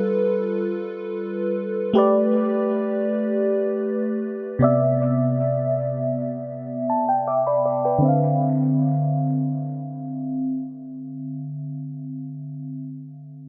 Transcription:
Already playing: G3 F4 A4 B4
1.93 A3 G4 B4
1.98 D5
4.59 C3 B3 D5
4.64 E5
6.90 A5
7.09 G5
7.27 E5 D6
7.47 D5 B5
7.66 D5
7.85 B4 G5
7.98 D3 C4
8.05 E5 F5

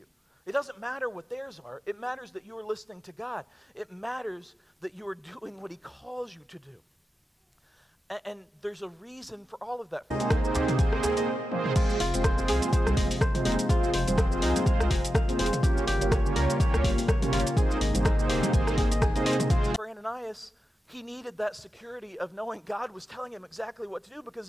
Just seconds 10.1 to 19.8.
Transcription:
Already playing: C3 G#3 D#4 F4 G#4 A#4 C#5 D#5
10.20 A#3 C4 D#4 G#4 C5, closed hi-hat, shaker
10.30 D#4, kick, cross-stick, closed hi-hat, djembe tone, shaker
10.44 A#3 C4 D#4 G#4 C5, shaker
10.55 G4, closed hi-hat, djembe slap, djembe tone, shaker
10.68 closed hi-hat, mid tom, shaker
10.79 A#3 C4 D#4 G#4 C5 G#5, kick, closed hi-hat, djembe tone, shaker
10.93 cross-stick
11.03 G#4, closed hi-hat, djembe slap, djembe tone, shaker
11.17 A#3 C4 D#4 G#4 C5 D#5, closed hi-hat, shaker
11.52 A#3 C4 D#4 G#4 C5, high tom
11.66 mid tom
11.76 C3 F3 G#3 C4 F4 C5, kick, closed hi-hat, crash, shaker
11.89 muted conga, shaker
12.00 F1 F4, open hi-hat
12.14 F1 G#3 C4 F4 G#4 C5, closed hi-hat, muted conga, high conga, shaker
12.24 C5, kick, cross-stick, closed hi-hat, shaker
12.38 G#3 C4 F4 G#4 C5, muted conga, shaker
12.48 C2 G#4, open hi-hat
12.62 closed hi-hat, high conga, shaker
12.73 G#3 C4 F4 G#4 C5, kick, closed hi-hat, muted conga, shaker
12.86 C2, cross-stick, high conga, low conga, shaker
12.97 F1 D#5, kick, open hi-hat, muted conga, high conga
13.10 open hi-hat, high conga, shaker
13.21 C5, kick, cross-stick, shaker
13.35 G#3 C4 F4 G#4 C5, closed hi-hat, mid tom, shaker
13.45 F1 D#4, open hi-hat, muted conga, high conga
13.52 closed hi-hat
13.59 closed hi-hat, shaker
13.69 G#3 C4 F4 G#4 C5, kick, closed hi-hat, shaker
13.83 muted conga, shaker
13.94 F1 C5, open hi-hat
14.08 F1 G#3 C4 F4 G#4 C5, closed hi-hat, muted conga, low conga, shaker
14.18 C4, kick, cross-stick, closed hi-hat, shaker
14.31 G#3 C4 F4 G#4 C5, muted conga, shaker
14.42 C2 D#4, open hi-hat
14.56 closed hi-hat, high conga, low conga, shaker
14.66 G#3 C4 F4 G#4 C5 F5, kick, closed hi-hat, shaker
14.80 C2, cross-stick, shaker
14.90 F1 D#5, kick, open hi-hat, muted conga, high conga
15.05 closed hi-hat, shaker
15.14 F5, kick, cross-stick, muted conga, shaker
15.28 G#3 C4 F4 G#4 C5, closed hi-hat, high conga, shaker
15.39 F1 C5, open hi-hat, muted conga, high conga
15.46 closed hi-hat
15.53 closed hi-hat, mid tom, shaker
15.63 C#3 G3 A#3 C#4 F4 G4 C#5, kick, closed hi-hat, shaker
15.77 muted conga, shaker
15.87 G1 G4, open hi-hat
16.01 G1 A#3 C#4 F4 G4 C#5, closed hi-hat, muted conga, high conga, shaker
16.11 C#5, kick, cross-stick, closed hi-hat, shaker
16.25 A#3 C#4 F4 G4 C#5, muted conga, shaker
16.36 C#2 A#4, open hi-hat
16.50 closed hi-hat, high conga, shaker
16.60 A#3 C#4 F4 G4 C#5, kick, closed hi-hat, muted conga, shaker
16.74 C#2, cross-stick, high conga, low conga, shaker
16.84 G1 F5, kick, open hi-hat, muted conga, high conga
16.98 open hi-hat, high conga, shaker
17.08 C#5, kick, cross-stick, shaker
17.22 A#3 C#4 F4 G4 C#5, closed hi-hat, mid tom, shaker
17.32 G1 F4, open hi-hat, muted conga, high conga
17.40 closed hi-hat
17.47 closed hi-hat, shaker
17.57 C3 G#3 A#3 C4 D#4 G#4 C5, kick, closed hi-hat, shaker
17.70 muted conga, shaker
17.81 G#1 D#5, open hi-hat
17.94 G#1 A#3 C4 D#4 G#4 C5, closed hi-hat, muted conga, high conga, low conga, shaker
18.05 D#4, kick, cross-stick, closed hi-hat, shaker
18.18 A#3 C4 D#4 G#4 C5, muted conga, shaker
18.29 D#1 G4, open hi-hat
18.42 closed hi-hat, mid tom, high conga, low conga, shaker
18.53 G#1 A#3 C4 D#4 G#4 C5 G#5, kick, closed hi-hat, muted conga, shaker
18.67 cross-stick, shaker
18.78 G#4, kick, open hi-hat, muted conga, high conga
18.91 D#5, closed hi-hat, shaker
19.02 G#4, kick, cross-stick, shaker
19.15 A#3 C4 D#4 G#4 C5 D#5, closed hi-hat, high conga, shaker
19.26 D#5, open hi-hat, muted conga, high conga
19.33 closed hi-hat
19.40 closed hi-hat, mid tom, shaker
19.50 F3 G#3 C4 F4 G#4 C5, kick, closed hi-hat, shaker
19.64 muted conga, shaker

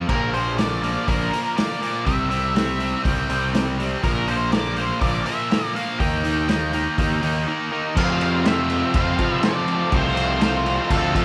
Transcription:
0.08 A#1 A#2 F3 A#3 A#4, kick, crash
0.34 A#2 F3 A#3 C5, open hi-hat
0.57 A#2 F3 A#3 D5, snare, open hi-hat
0.82 A#2 F3 A#3, open hi-hat
1.08 A#1 A#2 F3 A#3 A#4, kick, open hi-hat
1.32 A#2 F3 A#3, open hi-hat
1.57 A#2 F3 A#3 D5, snare, open hi-hat
1.81 A#2 F3 A#3, open hi-hat
2.05 C2 C3 G3 C4 E5, kick, open hi-hat
2.29 C3 G3 C4 E5, open hi-hat
2.55 C3 G3 C4, snare, open hi-hat
2.80 C3 G3 C4, open hi-hat
3.04 C2 C3 G3 C4 G5, kick, open hi-hat
3.29 C2 C3 G3 C4, open hi-hat
3.54 C3 G3 C4, snare, open hi-hat
3.79 C3 G3 C4, open hi-hat
4.03 A#1 A#2 F3 A#3 A#4, kick, open hi-hat
4.28 A#2 F3 A#3 C5, open hi-hat
4.52 A#2 F3 A#3 D5, snare, open hi-hat
4.77 A#2 F3 A#3 C5, open hi-hat
5.01 A#1 A#2 F3 A#3 D5, kick, open hi-hat
5.26 A#2 F3 A#3 E5, open hi-hat
5.51 A#2 F3 A#3, snare, open hi-hat
5.75 A#2 F3 A#3 F5, open hi-hat
5.99 D#2 D#3 A#3 D#4 G5, kick, open hi-hat
6.24 D#3 A#3 D#4, open hi-hat
6.49 D#3 A#3 D#4, snare, open hi-hat
6.73 D#3 A#3 D#4, open hi-hat
6.98 D#2 D#3 A#3 D#4, kick, open hi-hat
7.22 D#2 D#3 A#3 D#4, open hi-hat
7.48 D#3 A#3 D#4
7.72 D#3 A#3 D#4
7.96 F2 C3 F3 A3 C4 F4 C5 F5, kick, crash
8.21 F3 A3 C4 F4, crash
8.45 F3 A3 C4 F4 C5 E5, snare, crash
8.70 F3 A3 C4 F4, crash
8.94 F2 C3 F3 A3 C4 F4 C5 F5, kick, crash
9.18 F3 A3 C4 F4, kick, crash
9.29 B4 E5
9.42 F3 A3 C4 F4 A4 D5, snare, crash
9.66 F2 C3 F3, crash
9.91 C2 F2 C3 F3 A3 C4 F4 C5, kick, crash
10.15 F3 A3 C4 F4, crash
10.39 F3 A3 C4 F4 C5, snare, crash
10.63 F3 A3 C4 F4, crash
10.88 D2 F2 C3 F3 A3 C4 F4 A4, kick, crash
11.12 F3 A3 C4 F4 A4, kick, crash

